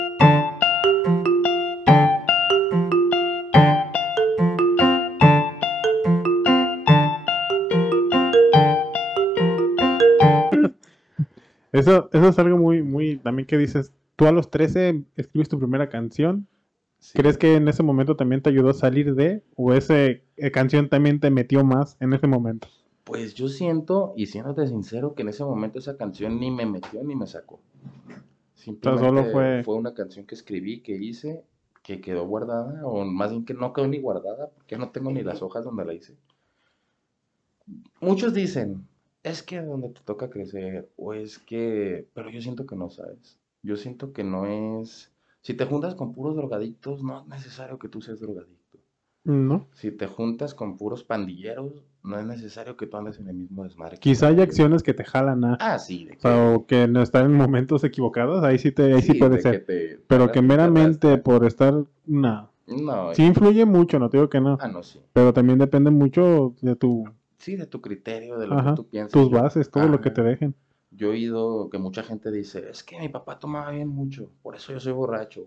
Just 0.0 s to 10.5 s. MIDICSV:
0, 0, Header, 1, 4, 480
1, 0, Start_track
1, 0, Tempo, 416667
1, 725, Time_signature, 4, 2, 24, 8
1, 12116, End_track
2, 0, Start_track
2, 0, Title_t, "Clean electric guitar"
2, 0, Program_c, 0, 27
2, 240, Note_on_c, 0, 81, 80
2, 555, Note_off_c, 0, 81, 0
2, 717, Note_on_c, 0, 77, 83
2, 1034, Note_off_c, 0, 77, 0
2, 1674, Note_on_c, 0, 77, 61
2, 1993, Note_off_c, 0, 77, 0
2, 2163, Note_on_c, 0, 79, 88
2, 2476, Note_off_c, 0, 79, 0
2, 2636, Note_on_c, 0, 77, 76
2, 2953, Note_off_c, 0, 77, 0
2, 3600, Note_on_c, 0, 77, 56
2, 3915, Note_off_c, 0, 77, 0
2, 4080, Note_on_c, 0, 79, 74
2, 4395, Note_off_c, 0, 79, 0
2, 4553, Note_on_c, 0, 77, 69
2, 4872, Note_off_c, 0, 77, 0
2, 5518, Note_on_c, 0, 77, 54
2, 5834, Note_off_c, 0, 77, 0
2, 6005, Note_on_c, 0, 81, 74
2, 6316, Note_off_c, 0, 81, 0
2, 6484, Note_on_c, 0, 77, 67
2, 6796, Note_off_c, 0, 77, 0
2, 7442, Note_on_c, 0, 77, 51
2, 7756, Note_off_c, 0, 77, 0
2, 7919, Note_on_c, 0, 81, 74
2, 8234, Note_off_c, 0, 81, 0
2, 8387, Note_on_c, 0, 77, 61
2, 8710, Note_off_c, 0, 77, 0
2, 8883, Note_on_c, 0, 70, 57
2, 9196, Note_off_c, 0, 70, 0
2, 9354, Note_on_c, 0, 77, 51
2, 9673, Note_off_c, 0, 77, 0
2, 9832, Note_on_c, 0, 79, 74
2, 10152, Note_off_c, 0, 79, 0
2, 10313, Note_on_c, 0, 77, 57
2, 10632, Note_off_c, 0, 77, 0
2, 10796, Note_on_c, 0, 70, 48
2, 11113, Note_off_c, 0, 70, 0
2, 11273, Note_on_c, 0, 77, 48
2, 11592, Note_off_c, 0, 77, 0
2, 11754, Note_on_c, 0, 79, 65
2, 12073, Note_off_c, 0, 79, 0
2, 12116, End_track
3, 0, Start_track
3, 0, Title_t, "Marimba"
3, 0, Program_c, 1, 12
3, 966, Note_on_c, 1, 67, 64
3, 1277, Note_off_c, 1, 67, 0
3, 1447, Note_on_c, 1, 65, 58
3, 1757, Note_off_c, 1, 65, 0
3, 2884, Note_on_c, 1, 67, 60
3, 3196, Note_off_c, 1, 67, 0
3, 3361, Note_on_c, 1, 65, 60
3, 3675, Note_off_c, 1, 65, 0
3, 4806, Note_on_c, 1, 69, 61
3, 5117, Note_off_c, 1, 69, 0
3, 5285, Note_on_c, 1, 65, 61
3, 5596, Note_off_c, 1, 65, 0
3, 6727, Note_on_c, 1, 69, 58
3, 7037, Note_off_c, 1, 69, 0
3, 7204, Note_on_c, 1, 65, 53
3, 7516, Note_off_c, 1, 65, 0
3, 8641, Note_on_c, 1, 67, 51
3, 8955, Note_off_c, 1, 67, 0
3, 9122, Note_on_c, 1, 65, 53
3, 9435, Note_off_c, 1, 65, 0
3, 9600, Note_on_c, 1, 70, 66
3, 9915, Note_off_c, 1, 70, 0
3, 10559, Note_on_c, 1, 67, 53
3, 10874, Note_off_c, 1, 67, 0
3, 11041, Note_on_c, 1, 65, 46
3, 11355, Note_off_c, 1, 65, 0
3, 11522, Note_on_c, 1, 70, 64
3, 11836, Note_off_c, 1, 70, 0
3, 12116, End_track
4, 0, Start_track
4, 0, Title_t, "Cello"
4, 0, Program_c, 2, 42
4, 236, Note_on_c, 2, 50, 83
4, 419, Note_off_c, 2, 50, 0
4, 1206, Note_on_c, 2, 53, 58
4, 1385, Note_off_c, 2, 53, 0
4, 2156, Note_on_c, 2, 50, 83
4, 2339, Note_off_c, 2, 50, 0
4, 3124, Note_on_c, 2, 53, 52
4, 3304, Note_off_c, 2, 53, 0
4, 4084, Note_on_c, 2, 50, 85
4, 4264, Note_off_c, 2, 50, 0
4, 5048, Note_on_c, 2, 53, 53
4, 5227, Note_off_c, 2, 53, 0
4, 5526, Note_on_c, 2, 60, 66
4, 5705, Note_off_c, 2, 60, 0
4, 6007, Note_on_c, 2, 50, 79
4, 6186, Note_off_c, 2, 50, 0
4, 6965, Note_on_c, 2, 53, 56
4, 7145, Note_off_c, 2, 53, 0
4, 7448, Note_on_c, 2, 60, 59
4, 7627, Note_off_c, 2, 60, 0
4, 7927, Note_on_c, 2, 50, 72
4, 8106, Note_off_c, 2, 50, 0
4, 8890, Note_on_c, 2, 53, 51
4, 9068, Note_off_c, 2, 53, 0
4, 9366, Note_on_c, 2, 60, 51
4, 9545, Note_off_c, 2, 60, 0
4, 9842, Note_on_c, 2, 50, 63
4, 10023, Note_off_c, 2, 50, 0
4, 10808, Note_on_c, 2, 53, 47
4, 10987, Note_off_c, 2, 53, 0
4, 11294, Note_on_c, 2, 60, 51
4, 11470, Note_off_c, 2, 60, 0
4, 11766, Note_on_c, 2, 50, 69
4, 11945, Note_off_c, 2, 50, 0
4, 12116, End_track
0, 0, End_of_file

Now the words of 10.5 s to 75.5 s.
Eso, eso es algo muy, muy, también que dices, tú a los 13 escribes tu primera canción. Sí. ¿Crees que en ese momento también te ayudó a salir de? ¿O esa canción también te metió más en ese momento? Pues yo siento, y siéndote sincero, que en ese momento esa canción ni me metió ni me sacó. Simplemente solo fue- fue una canción que escribí, que hice, que quedó guardada, o más bien que no quedó ni guardada, porque no tengo ni las hojas donde la hice. Muchos dicen, es que donde te toca crecer, o es que, pero yo siento que no sabes. Yo siento que no es, si te juntas con puros drogadictos, no es necesario que tú seas drogadicto. ¿No? Si te juntas con puros pandilleros, no es necesario que tú andes en el mismo desmadre. que Quizá hay acciones que te jalan a... Ah, sí, de sea, o que no están en momentos equivocados, ahí sí, te, ahí sí, sí, puede de ser. que te- Pero te que meramente por estar... No. No, Sí influye mucho, no te digo que no. ah, no, sí. Pero también depende mucho de tu, Sí, de tu criterio, de lo Ajá, que tú piensas. tus bases, todo lo que te dejen. Yo he oído que mucha gente dice, es que mi papá tomaba bien mucho, por eso yo soy borracho.